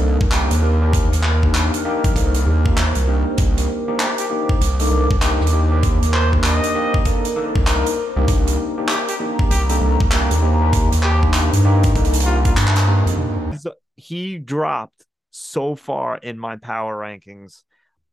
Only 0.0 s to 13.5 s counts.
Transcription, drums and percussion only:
0.21 kick
0.32 clap, closed hi-hat
0.51 cross-stick, closed hi-hat
0.93 kick, closed hi-hat
1.12 cross-stick, closed hi-hat
1.23 clap
1.43 kick
1.55 clap, closed hi-hat
1.74 closed hi-hat
2.04 kick, closed hi-hat
2.16 kick, closed hi-hat
2.34 cross-stick, closed hi-hat
2.66 kick
2.77 clap, closed hi-hat
2.95 closed hi-hat
3.38 kick, closed hi-hat
3.57 cross-stick, closed hi-hat
4.00 clap, closed hi-hat
4.18 closed hi-hat
4.49 kick
4.61 closed hi-hat
4.80 closed hi-hat
4.81 closed hi-hat
4.85 closed hi-hat
4.87 closed hi-hat
4.89 closed hi-hat
5.11 kick
5.21 clap, closed hi-hat
5.41 cross-stick
5.47 closed hi-hat
5.83 kick, closed hi-hat
6.03 cross-stick, closed hi-hat
6.14 clap
6.33 kick
6.44 clap, closed hi-hat
6.63 closed hi-hat
6.94 kick
7.05 kick, closed hi-hat
7.25 closed hi-hat
7.56 kick
7.67 clap, closed hi-hat
7.86 closed hi-hat
8.28 kick, closed hi-hat
8.47 cross-stick, closed hi-hat
8.89 clap, closed hi-hat
9.08 closed hi-hat
9.39 kick
9.51 closed hi-hat
9.69 closed hi-hat
10.00 kick
10.11 clap, closed hi-hat
10.31 cross-stick, closed hi-hat
10.73 kick, closed hi-hat
10.92 cross-stick, closed hi-hat
11.03 clap
11.23 kick
11.34 clap, closed hi-hat
11.53 closed hi-hat
11.83 kick, closed hi-hat
11.95 kick, closed hi-hat
12.05 closed hi-hat
12.13 closed hi-hat
12.20 closed hi-hat
12.26 cross-stick
12.45 kick, closed hi-hat
12.57 clap, closed hi-hat
12.67 clap
12.76 clap, closed hi-hat
13.07 closed hi-hat
13.18 crash

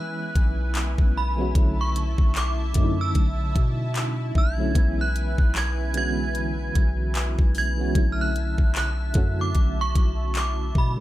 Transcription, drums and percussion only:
0.35 kick, closed hi-hat
0.75 clap, closed hi-hat
0.98 kick
1.55 kick, closed hi-hat
1.96 closed hi-hat
2.18 kick
2.35 clap, closed hi-hat
2.74 kick, closed hi-hat
3.15 kick, closed hi-hat
3.56 kick, closed hi-hat
3.96 clap, closed hi-hat
4.35 kick
4.75 kick, closed hi-hat
5.16 closed hi-hat
5.38 kick
5.55 clap, closed hi-hat
5.94 closed hi-hat
6.35 closed hi-hat
6.75 kick, closed hi-hat
7.15 clap, closed hi-hat
7.39 kick
7.55 open hi-hat
7.95 kick, closed hi-hat
8.36 closed hi-hat
8.58 kick
8.75 clap, closed hi-hat
9.14 kick, closed hi-hat
9.55 kick, closed hi-hat
9.95 kick, closed hi-hat
10.35 clap, closed hi-hat
10.75 kick

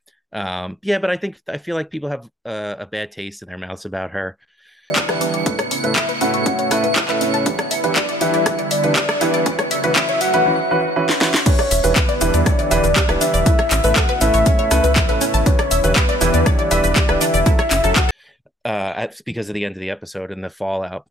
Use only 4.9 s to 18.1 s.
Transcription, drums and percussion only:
4.96 kick, clap, closed hi-hat
5.09 cross-stick, closed hi-hat
5.21 open hi-hat
5.34 closed hi-hat
5.46 kick, closed hi-hat
5.59 cross-stick, closed hi-hat
5.71 open hi-hat
5.84 closed hi-hat
5.96 kick, clap, closed hi-hat
6.09 closed hi-hat
6.21 open hi-hat
6.34 closed hi-hat
6.46 kick, closed hi-hat
6.59 closed hi-hat
6.71 cross-stick, open hi-hat
6.84 closed hi-hat
6.96 kick, clap, closed hi-hat
7.09 clap, closed hi-hat
7.21 open hi-hat
7.34 closed hi-hat
7.46 kick, closed hi-hat
7.59 cross-stick, closed hi-hat
7.71 open hi-hat
7.84 closed hi-hat
7.96 kick, clap, closed hi-hat
8.09 closed hi-hat
8.21 open hi-hat
8.34 closed hi-hat
8.46 kick, cross-stick, closed hi-hat
8.59 closed hi-hat
8.71 open hi-hat
8.84 closed hi-hat
8.96 kick, clap, closed hi-hat
9.09 cross-stick, closed hi-hat
9.21 open hi-hat
9.34 closed hi-hat
9.46 kick, closed hi-hat
9.59 cross-stick, closed hi-hat
9.71 open hi-hat
9.84 closed hi-hat
9.96 kick, clap, closed hi-hat
10.09 closed hi-hat
10.21 open hi-hat
10.34 closed hi-hat
11.09 snare
11.21 snare
11.34 snare
11.46 kick, closed hi-hat, crash, shaker
11.59 cross-stick, closed hi-hat
11.71 open hi-hat, shaker
11.84 closed hi-hat, shaker
11.96 kick, clap, closed hi-hat, shaker
12.09 closed hi-hat
12.21 open hi-hat, shaker
12.34 closed hi-hat, shaker
12.46 kick, cross-stick, closed hi-hat, shaker
12.59 closed hi-hat
12.71 open hi-hat, shaker
12.84 closed hi-hat, shaker
12.96 kick, clap, closed hi-hat, shaker
13.09 cross-stick, closed hi-hat
13.21 open hi-hat, shaker
13.34 closed hi-hat, shaker
13.46 kick, closed hi-hat, shaker
13.59 cross-stick, closed hi-hat
13.71 clap, open hi-hat, shaker
13.84 closed hi-hat, shaker
13.96 kick, clap, closed hi-hat, shaker
14.09 closed hi-hat
14.21 open hi-hat, shaker
14.34 closed hi-hat, shaker
14.46 kick, closed hi-hat, shaker
14.59 closed hi-hat
14.71 cross-stick, open hi-hat, shaker
14.84 closed hi-hat, shaker
14.96 kick, clap, closed hi-hat, shaker
15.09 closed hi-hat
15.21 open hi-hat, shaker
15.34 closed hi-hat, shaker
15.46 kick, closed hi-hat, shaker
15.59 cross-stick, closed hi-hat
15.71 open hi-hat, shaker
15.84 closed hi-hat, shaker
15.96 kick, clap, closed hi-hat, shaker
16.09 closed hi-hat
16.21 open hi-hat, shaker
16.34 closed hi-hat, shaker
16.46 kick, cross-stick, closed hi-hat, shaker
16.59 closed hi-hat
16.71 open hi-hat, shaker
16.84 closed hi-hat, shaker
16.96 kick, clap, closed hi-hat, shaker
17.09 cross-stick, closed hi-hat
17.21 open hi-hat, shaker
17.34 closed hi-hat, shaker
17.46 kick, closed hi-hat, shaker
17.59 cross-stick, closed hi-hat
17.71 clap, open hi-hat, shaker
17.84 closed hi-hat, shaker
17.96 kick, clap, closed hi-hat, shaker

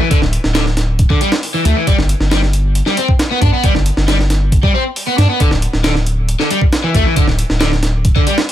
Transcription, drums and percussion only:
0.11 kick, closed hi-hat
0.22 snare
0.33 closed hi-hat
0.44 snare
0.55 snare, closed hi-hat
0.66 snare
0.77 snare, closed hi-hat
0.99 kick, closed hi-hat
1.10 kick
1.21 closed hi-hat
1.32 snare
1.43 open hi-hat
1.65 closed hi-hat
1.87 kick, closed hi-hat
1.98 snare
2.09 closed hi-hat
2.20 snare
2.31 snare, closed hi-hat
2.42 snare
2.53 closed hi-hat
2.75 closed hi-hat
2.86 snare
2.97 closed hi-hat
3.08 kick
3.19 snare, closed hi-hat
3.42 kick, closed hi-hat
3.64 kick, closed hi-hat
3.75 snare
3.86 closed hi-hat
3.97 snare
4.08 snare, closed hi-hat
4.19 snare
4.30 snare, closed hi-hat
4.52 kick, closed hi-hat
4.63 kick
4.96 open hi-hat
5.18 snare, closed hi-hat
5.40 kick, closed hi-hat
5.51 snare
5.62 closed hi-hat
5.73 snare
5.84 snare, closed hi-hat
5.95 snare
6.07 closed hi-hat
6.29 closed hi-hat
6.40 snare
6.51 closed hi-hat
6.61 kick
6.73 snare, closed hi-hat
6.94 kick, closed hi-hat
7.16 kick, closed hi-hat
7.27 snare
7.39 closed hi-hat
7.50 snare
7.61 snare, closed hi-hat
7.72 snare
7.83 snare, closed hi-hat
8.05 kick, closed hi-hat
8.16 kick
8.27 closed hi-hat
8.38 snare

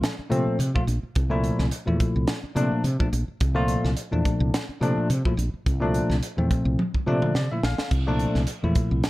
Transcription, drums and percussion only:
0.03 snare, closed hi-hat
0.32 closed hi-hat
0.60 closed hi-hat
0.76 kick
0.88 closed hi-hat
1.15 kick, closed hi-hat
1.44 closed hi-hat
1.59 snare
1.71 closed hi-hat
2.00 kick, closed hi-hat
2.27 snare, closed hi-hat
2.56 closed hi-hat
2.84 closed hi-hat
3.00 kick
3.13 closed hi-hat
3.40 kick, closed hi-hat
3.68 closed hi-hat
3.85 snare
3.97 closed hi-hat
4.25 kick, closed hi-hat
4.54 snare, closed hi-hat
4.83 closed hi-hat
5.10 closed hi-hat
5.25 kick
5.39 closed hi-hat
5.66 kick, closed hi-hat
5.94 closed hi-hat
6.10 snare
6.23 closed hi-hat
6.51 kick, closed hi-hat
6.79 high tom
6.94 kick
7.22 mid tom
7.35 snare
7.63 snare
7.78 snare
7.91 kick, closed hi-hat, crash
8.19 closed hi-hat
8.35 snare
8.47 closed hi-hat
8.75 kick, closed hi-hat
9.04 snare, closed hi-hat

